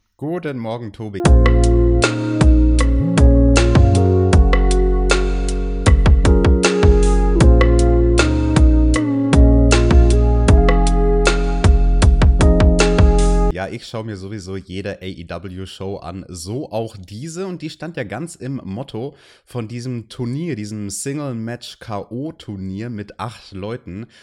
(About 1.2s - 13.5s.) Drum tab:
HH |x-x-x-x-x-x-x-x-|x-x-x-x-x-x-x-o-|x-x-x-x-x-x-x-x-|x-x-x-x-x-x-x-o-|
SD |-r--o---r---o---|-r--o---r---o---|-r--o---r---o---|-r--o-------o---|
BD |o-----o---o--o--|o-------oooo-o--|o-----o---o--o--|o-----o-oooo-o--|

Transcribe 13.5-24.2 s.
Ja, ich schaue mir sowieso jede AEW-Show an, so auch diese. Und die stand ja ganz im Motto von diesem Turnier, diesem Single-Match-K.O.-Turnier mit acht Leuten,